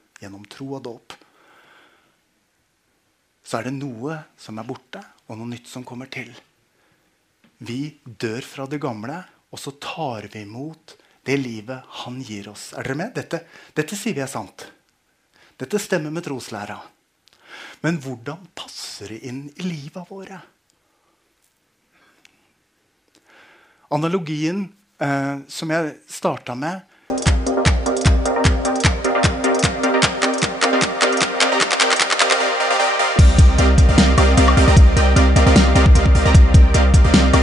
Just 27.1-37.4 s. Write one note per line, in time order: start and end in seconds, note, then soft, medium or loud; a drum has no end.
27.10 27.25 C4 medium
27.10 27.25 G4 medium
27.10 27.24 A#4 medium
27.10 27.25 D5 medium
27.10 27.25 D#5 medium
27.10 27.24 G5 medium
27.18 closed hi-hat soft
27.22 closed hi-hat medium
27.27 27.36 C4 medium
27.27 27.36 G4 medium
27.27 27.36 A#4 medium
27.27 27.36 D5 medium
27.27 27.36 D#5 medium
27.27 27.36 F5 medium
27.27 kick medium
27.27 clap soft
27.27 closed hi-hat medium
27.46 27.55 C4 medium
27.46 27.55 G4 medium
27.46 27.55 A#4 medium
27.46 27.55 D5 medium
27.46 27.55 D#5 medium
27.46 27.54 F5 medium
27.46 closed hi-hat medium
27.57 27.65 C4 medium
27.57 27.65 G4 medium
27.57 27.65 A#4 medium
27.57 27.65 D5 medium
27.57 27.65 D#5 medium
27.57 27.65 F5 medium
27.66 27.84 C4 medium
27.66 27.84 G4 medium
27.66 27.84 A#4 medium
27.66 27.84 D5 medium
27.66 27.84 D#5 medium
27.66 27.84 F5 medium
27.66 kick medium
27.66 clap medium
27.66 closed hi-hat medium
27.86 28.04 C4 medium
27.86 28.04 G4 medium
27.86 28.04 A#4 medium
27.86 28.04 D5 medium
27.86 28.04 D#5 medium
27.86 28.04 F5 loud
27.86 closed hi-hat medium
27.97 closed hi-hat soft
28.01 closed hi-hat medium
28.06 28.23 C4 medium
28.06 28.23 G4 medium
28.06 28.23 A#4 medium
28.06 28.23 D5 medium
28.06 28.23 D#5 medium
28.06 28.23 F5 loud
28.06 kick medium
28.06 clap medium
28.06 closed hi-hat medium
28.25 28.34 C4 medium
28.25 28.35 G4 medium
28.25 28.34 A#4 medium
28.25 28.34 D5 medium
28.25 28.34 D#5 medium
28.25 28.34 F5 medium
28.25 closed hi-hat medium
28.36 28.43 C4 medium
28.36 28.43 G4 medium
28.36 28.43 A#4 medium
28.36 28.43 D5 medium
28.36 28.43 D#5 medium
28.36 28.43 A#5 medium
28.45 28.63 C4 medium
28.45 28.63 G4 medium
28.45 28.63 A#4 medium
28.45 28.63 D#5 medium
28.45 28.63 F5 medium
28.45 kick medium
28.45 clap medium
28.45 closed hi-hat medium
28.65 28.83 C4 medium
28.65 28.83 G4 medium
28.65 28.83 A#4 medium
28.65 28.83 D5 medium
28.65 28.83 D#5 medium
28.65 28.83 G5 medium
28.65 closed hi-hat medium
28.76 closed hi-hat soft
28.80 closed hi-hat medium
28.84 28.94 C4 medium
28.84 28.94 G4 medium
28.84 28.94 A#4 medium
28.84 28.94 D5 medium
28.84 28.94 D#5 medium
28.84 28.94 F5 medium
28.84 kick medium
28.84 clap medium
28.84 closed hi-hat medium
29.04 29.12 C4 medium
29.04 29.12 G4 medium
29.04 29.12 A#4 medium
29.04 29.12 D5 medium
29.04 29.12 D#5 medium
29.04 29.12 F5 medium
29.04 closed hi-hat medium
29.15 29.23 C4 medium
29.15 29.23 G4 medium
29.15 29.23 A#4 medium
29.15 29.23 D5 medium
29.15 29.23 D#5 medium
29.15 29.23 F5 loud
29.24 29.42 C4 medium
29.24 29.42 G4 medium
29.24 29.42 A#4 medium
29.24 29.42 D#5 medium
29.24 kick loud
29.24 clap medium
29.24 closed hi-hat medium
29.44 29.61 C4 medium
29.44 29.61 G4 medium
29.44 29.61 A#4 medium
29.44 29.61 D5 medium
29.44 29.62 D#5 medium
29.44 29.61 F5 loud
29.44 closed hi-hat medium
29.55 closed hi-hat soft
29.59 closed hi-hat medium
29.63 29.81 C4 loud
29.63 29.81 G4 medium
29.63 29.81 A#4 medium
29.63 29.81 D5 medium
29.63 29.81 D#5 medium
29.63 29.81 F5 loud
29.63 kick medium
29.63 clap medium
29.63 closed hi-hat medium
29.83 29.92 C4 medium
29.83 29.92 G4 medium
29.83 29.92 A#4 medium
29.83 29.92 D5 medium
29.83 29.92 D#5 medium
29.83 29.92 F5 medium
29.83 closed hi-hat medium
29.94 30.01 C4 medium
29.94 30.01 G4 medium
29.94 30.01 A#4 medium
29.94 30.01 D5 medium
29.94 30.01 D#5 medium
29.94 30.01 A#5 medium
30.03 30.21 C4 medium
30.03 30.21 G4 medium
30.03 kick medium
30.03 clap medium
30.03 closed hi-hat medium
30.23 30.40 C4 medium
30.23 30.40 G4 medium
30.23 30.40 A#4 medium
30.23 30.40 D5 medium
30.23 30.40 D#5 medium
30.23 30.40 G5 medium
30.23 clap medium
30.23 closed hi-hat medium
30.34 closed hi-hat soft
30.38 closed hi-hat medium
30.42 30.52 C4 medium
30.42 30.52 G4 medium
30.42 30.52 A#4 medium
30.42 30.52 D5 medium
30.42 30.52 D#5 medium
30.42 30.52 F5 medium
30.42 kick medium
30.42 clap medium
30.42 closed hi-hat medium
30.62 30.70 C4 medium
30.62 30.70 G4 medium
30.62 30.70 A#4 medium
30.62 30.70 D5 medium
30.62 30.70 D#5 medium
30.62 30.70 F5 medium
30.62 clap medium
30.62 closed hi-hat medium
30.73 30.81 C4 medium
30.73 30.81 G4 medium
30.73 30.81 A#4 medium
30.73 30.81 D5 medium
30.73 30.81 D#5 medium
30.73 30.81 F5 loud
30.82 31.00 G4 medium
30.82 31.00 D5 medium
30.82 kick loud
30.82 clap medium
30.82 closed hi-hat medium
31.02 31.19 C4 loud
31.02 31.19 G4 medium
31.02 31.19 A#4 medium
31.02 31.19 D5 medium
31.02 31.19 D#5 medium
31.02 31.19 F5 loud
31.02 clap medium
31.02 closed hi-hat medium
31.12 closed hi-hat soft
31.17 closed hi-hat medium
31.21 31.39 C4 loud
31.21 31.39 G4 medium
31.21 31.39 A#4 medium
31.21 31.39 D5 medium
31.21 31.39 D#5 medium
31.21 31.39 F5 loud
31.21 kick loud
31.21 clap medium
31.21 closed hi-hat medium
31.41 31.50 C4 medium
31.41 31.50 G4 medium
31.41 31.50 A#4 medium
31.41 31.50 D5 medium
31.41 31.50 D#5 medium
31.41 31.50 F5 medium
31.41 clap medium
31.41 closed hi-hat medium
31.52 31.59 C4 medium
31.52 31.59 G4 medium
31.52 31.59 A#4 medium
31.52 31.59 D5 medium
31.52 31.59 D#5 medium
31.52 31.59 A#5 loud
31.61 31.79 C4 medium
31.61 31.79 G4 medium
31.61 31.79 D5 medium
31.61 31.79 F5 loud
31.61 kick loud
31.61 clap medium
31.61 closed hi-hat medium
31.72 clap medium
31.81 31.98 C4 medium
31.81 31.98 G4 medium
31.81 31.98 A#4 medium
31.81 31.98 D5 medium
31.81 31.98 D#5 medium
31.81 31.98 G5 medium
31.81 clap medium
31.81 closed hi-hat medium
31.92 clap medium
31.92 closed hi-hat soft
31.96 closed hi-hat medium
32.00 32.10 C4 medium
32.00 32.10 G4 medium
32.00 32.10 A#4 medium
32.00 32.10 D5 medium
32.00 32.10 D#5 medium
32.00 32.10 F5 medium
32.00 kick medium
32.00 clap loud
32.00 closed hi-hat medium
32.11 clap medium
32.20 32.28 C4 medium
32.20 32.28 G4 medium
32.20 32.28 A#4 medium
32.20 32.28 D5 medium
32.20 32.28 D#5 medium
32.20 32.28 F5 medium
32.20 clap loud
32.20 closed hi-hat medium
32.31 32.39 C4 medium
32.31 32.39 G4 medium
32.31 32.39 A#4 medium
32.31 32.39 D5 medium
32.31 32.39 D#5 medium
32.31 32.39 F5 loud
32.31 clap medium
32.40 32.58 C4 medium
32.40 32.58 G4 medium
32.40 32.58 A#4 medium
32.40 32.58 D5 medium
32.40 32.58 D#5 medium
32.40 32.58 F5 loud
32.60 32.68 C4 medium
32.60 32.68 G4 medium
32.60 32.68 A#4 medium
32.60 32.68 D5 medium
32.60 32.68 D#5 medium
32.60 32.68 F5 medium
32.70 32.77 C4 medium
32.70 32.77 G4 medium
32.70 32.77 A#4 medium
32.70 32.77 D5 medium
32.70 32.77 D#5 medium
32.70 32.77 F5 loud
32.80 32.97 C4 loud
32.80 32.97 G4 loud
32.80 32.97 A#4 medium
32.80 32.97 D5 medium
32.80 32.97 D#5 loud
32.80 32.97 G5 loud
32.99 33.17 C4 medium
32.99 33.17 G4 medium
32.99 33.17 A#4 medium
32.99 33.17 D5 medium
32.99 33.17 D#5 medium
32.99 33.17 F5 loud
33.19 33.37 C2 loud
33.19 33.36 C4 medium
33.19 33.36 G4 medium
33.19 33.37 A#4 medium
33.19 33.37 D5 medium
33.19 33.37 D#5 medium
33.19 33.36 F5 loud
33.19 kick loud
33.19 closed hi-hat medium
33.19 crash loud
33.38 33.56 C2 loud
33.38 33.56 C4 medium
33.38 33.56 G4 medium
33.38 33.56 A#4 medium
33.38 33.56 D5 medium
33.38 33.56 D#5 medium
33.38 33.56 G5 medium
33.38 kick loud
33.38 closed hi-hat medium
33.58 33.76 C2 medium
33.58 33.68 C4 medium
33.58 33.68 G4 medium
33.58 33.68 A#4 medium
33.58 33.68 D5 medium
33.58 33.68 D#5 medium
33.58 33.68 F5 medium
33.58 closed hi-hat medium
33.78 33.86 C2 loud
33.78 33.86 C4 medium
33.78 33.86 G4 medium
33.78 33.86 A#4 medium
33.78 33.86 D5 medium
33.78 33.86 D#5 medium
33.78 33.86 F5 medium
33.78 kick medium
33.78 closed hi-hat medium
33.89 33.96 C2 loud
33.89 33.97 C4 medium
33.89 33.97 G4 medium
33.89 33.97 A#4 medium
33.89 33.97 D5 medium
33.89 33.97 D#5 medium
33.89 33.97 F5 loud
33.98 34.16 C2 loud
33.98 34.15 C4 medium
33.98 34.15 G4 medium
33.98 34.15 A#4 medium
33.98 34.15 D5 medium
33.98 34.15 D#5 medium
33.98 34.15 F5 medium
33.98 snare loud
33.98 closed hi-hat medium
34.18 34.35 C2 loud
34.18 34.35 C4 loud
34.18 34.35 G4 medium
34.18 34.35 A#4 medium
34.18 34.35 D5 medium
34.18 34.35 D#5 medium
34.18 34.35 F5 loud
34.18 closed hi-hat medium
34.18 high woodblock medium
34.37 34.55 C2 medium
34.37 34.55 C4 loud
34.37 34.55 G4 medium
34.37 34.55 A#4 medium
34.37 34.55 D5 medium
34.37 34.55 D#5 medium
34.37 34.55 F5 loud
34.37 closed hi-hat medium
34.48 high woodblock medium
34.57 34.65 C2 medium
34.57 34.66 C4 medium
34.57 34.66 G4 medium
34.57 34.66 A#4 medium
34.57 34.66 D5 medium
34.57 34.66 D#5 medium
34.57 34.66 F5 medium
34.57 open hi-hat medium
34.68 34.75 C2 loud
34.68 34.75 C4 medium
34.68 34.75 G4 medium
34.68 34.75 A#4 medium
34.68 34.75 D5 medium
34.68 34.75 D#5 medium
34.68 34.75 A#5 medium
34.77 34.95 C2 loud
34.77 34.94 C4 medium
34.77 34.94 F5 medium
34.77 kick loud
34.77 closed hi-hat medium
34.96 35.14 C2 loud
34.96 35.14 C4 medium
34.96 35.14 G4 medium
34.96 35.14 A#4 medium
34.96 35.14 D5 medium
34.96 35.14 D#5 medium
34.96 35.14 G5 medium
34.96 closed hi-hat medium
35.16 35.34 C2 loud
35.16 35.26 C4 medium
35.16 35.26 G4 medium
35.16 35.26 A#4 medium
35.16 35.26 D5 medium
35.16 35.26 D#5 medium
35.16 35.26 F5 medium
35.16 closed hi-hat medium
35.36 35.44 C2 loud
35.36 35.44 C4 medium
35.36 35.44 G4 medium
35.36 35.44 A#4 medium
35.36 35.44 D5 medium
35.36 35.44 D#5 medium
35.36 35.44 F5 medium
35.36 closed hi-hat medium
35.46 35.54 C2 loud
35.46 35.54 C4 medium
35.46 35.54 G4 medium
35.46 35.54 A#4 medium
35.46 35.54 D5 medium
35.46 35.54 D#5 medium
35.46 35.54 F5 loud
35.56 35.74 C2 loud
35.56 35.73 C4 medium
35.56 35.73 G4 medium
35.56 35.73 A#4 medium
35.56 35.73 D5 medium
35.56 35.73 D#5 medium
35.56 35.73 F5 loud
35.56 snare loud
35.56 closed hi-hat medium
35.75 35.93 C2 loud
35.75 35.93 C4 medium
35.75 35.93 G4 medium
35.75 35.93 A#4 medium
35.75 35.93 D5 medium
35.75 35.93 D#5 medium
35.75 35.93 F5 loud
35.75 closed hi-hat medium
35.86 kick loud
35.95 36.13 C2 medium
35.95 36.13 C4 loud
35.95 36.13 G4 medium
35.95 36.13 A#4 medium
35.95 36.13 D5 medium
35.95 36.13 D#5 medium
35.95 36.13 F5 loud
35.95 closed hi-hat medium
36.06 kick medium
36.15 36.23 C2 loud
36.15 36.24 C4 medium
36.15 36.24 G4 medium
36.15 36.24 A#4 medium
36.15 36.24 D5 medium
36.15 36.24 D#5 medium
36.15 36.24 F5 medium
36.15 open hi-hat medium
36.25 36.33 C2 loud
36.25 36.32 C4 medium
36.25 36.32 G4 medium
36.25 36.32 A#4 medium
36.25 36.32 D5 medium
36.25 36.32 D#5 medium
36.25 36.32 A#5 medium
36.35 36.53 C2 loud
36.35 36.52 G4 medium
36.35 36.52 F5 medium
36.35 kick loud
36.35 closed hi-hat medium
36.54 36.72 C2 loud
36.54 36.72 C4 medium
36.54 36.72 G4 medium
36.54 36.72 A#4 medium
36.54 36.72 D5 medium
36.54 36.72 D#5 medium
36.54 36.72 G5 medium
36.54 kick loud
36.54 closed hi-hat medium
36.74 36.92 C2 loud
36.74 36.84 C4 medium
36.74 36.84 G4 medium
36.74 36.84 A#4 medium
36.74 36.84 D5 medium
36.74 36.84 D#5 medium
36.74 36.84 F5 medium
36.74 closed hi-hat medium
36.94 37.02 C2 loud
36.94 37.02 C4 medium
36.94 37.02 G4 medium
36.94 37.02 A#4 medium
36.94 37.02 D5 medium
36.94 37.02 D#5 medium
36.94 37.02 F5 medium
36.94 kick medium
36.94 closed hi-hat medium
37.04 37.12 C2 loud
37.04 37.12 C4 medium
37.04 37.12 G4 medium
37.04 37.12 A#4 medium
37.04 37.12 D5 medium
37.04 37.12 D#5 medium
37.04 37.12 F5 medium
37.14 37.32 C2 loud
37.14 37.31 C4 medium
37.14 37.31 G4 medium
37.14 37.31 A#4 medium
37.14 37.31 D5 medium
37.14 37.31 D#5 medium
37.14 37.31 F5 medium
37.14 snare loud
37.14 closed hi-hat medium
37.33 37.42 C2 loud
37.33 37.42 C4 medium
37.33 37.42 G4 medium
37.33 37.42 A#4 medium
37.33 37.42 D5 medium
37.33 37.42 D#5 medium
37.33 37.42 F5 loud
37.33 closed hi-hat medium
37.33 high woodblock medium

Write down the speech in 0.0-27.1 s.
gjennom tro og dåp, så er det noe som er borte, og noe nytt som kommer til. Vi dør fra det gamle, og så tar vi imot det livet han gir oss. Er dere med? Dette, dette sier vi er sant. Dette stemmer med troslæra. Men hvordan passer det inn i livet våre? Analogien eh, som jeg starta med,